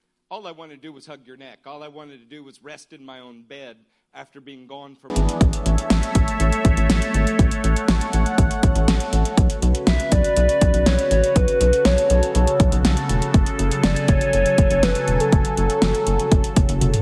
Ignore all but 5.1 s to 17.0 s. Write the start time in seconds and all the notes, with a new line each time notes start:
Already playing: E3 B3 D4 G#4
5.16 G#1, closed hi-hat
5.29 closed hi-hat
5.41 A1 A3 A4 C#5 E5, kick, closed hi-hat
5.53 closed hi-hat
5.66 A1, closed hi-hat
5.78 closed hi-hat
5.90 A1, snare, closed hi-hat
6.03 closed hi-hat
6.15 A1, kick, closed hi-hat
6.28 closed hi-hat
6.40 A1, closed hi-hat
6.52 closed hi-hat
6.65 A1, kick, closed hi-hat
6.77 A1, closed hi-hat
6.90 A1, snare, closed hi-hat
7.02 closed hi-hat
7.14 G#1, closed hi-hat
7.27 closed hi-hat
7.39 A1 F#5, kick, closed hi-hat
7.51 closed hi-hat
7.64 A1, closed hi-hat
7.76 closed hi-hat
7.88 A1, snare, closed hi-hat
8.01 closed hi-hat
8.13 A1, closed hi-hat
8.26 closed hi-hat
8.38 A1, kick, closed hi-hat
8.51 closed hi-hat
8.63 A1, kick, closed hi-hat
8.75 A1, closed hi-hat
8.88 A1, snare, closed hi-hat
9.00 closed hi-hat
9.13 A1, closed hi-hat
9.25 closed hi-hat
9.37 B1 C#3 F#4 B4, kick, closed hi-hat
9.50 closed hi-hat
9.62 B1, closed hi-hat
9.75 closed hi-hat
9.87 B1 E5, snare, closed hi-hat
10.00 closed hi-hat
10.12 B1 D5, kick, closed hi-hat
10.24 closed hi-hat
10.36 B1, closed hi-hat
10.49 closed hi-hat
10.61 B1, kick, closed hi-hat
10.74 B1, closed hi-hat
10.86 B1 C#5, snare, closed hi-hat
10.99 closed hi-hat
11.11 A1 C#5, closed hi-hat
11.24 closed hi-hat
11.36 B1 A4 B4, kick, closed hi-hat
11.48 closed hi-hat
11.61 B1 B4, closed hi-hat
11.73 closed hi-hat
11.85 B1 C#5, snare, closed hi-hat
11.98 closed hi-hat
12.10 B1, closed hi-hat
12.23 closed hi-hat
12.35 B1, closed hi-hat
12.47 closed hi-hat
12.60 B1, kick, closed hi-hat
12.72 B1, closed hi-hat
12.85 B1, snare, closed hi-hat
12.97 closed hi-hat
13.09 E1, closed hi-hat
13.22 closed hi-hat
13.34 F#1 F#3 G#5, kick, closed hi-hat
13.46 closed hi-hat
13.59 F#1, closed hi-hat
13.71 closed hi-hat
13.83 F#1 D5, snare, closed hi-hat
13.96 closed hi-hat
14.08 F#1 C#5, kick, closed hi-hat
14.21 closed hi-hat
14.33 F#1, closed hi-hat
14.46 closed hi-hat
14.58 F#1, kick, closed hi-hat
14.71 F#1, closed hi-hat
14.83 F#1 B4, snare, closed hi-hat
14.95 closed hi-hat
15.08 E1, closed hi-hat
15.20 A4, closed hi-hat
15.32 F#1 A4, kick, closed hi-hat
15.45 closed hi-hat
15.57 F#1, closed hi-hat
15.70 closed hi-hat
15.82 F#1, snare, closed hi-hat
15.95 closed hi-hat
16.07 F#1, closed hi-hat
16.20 closed hi-hat
16.32 F#1, kick, closed hi-hat
16.44 closed hi-hat
16.56 F#1, kick, closed hi-hat
16.69 F#1, closed hi-hat
16.81 F#1, closed hi-hat, high tom
16.94 closed hi-hat, mid tom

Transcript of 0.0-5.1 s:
All I wanted to do was hug your neck. All I wanted to do was rest in my own bed after being gone for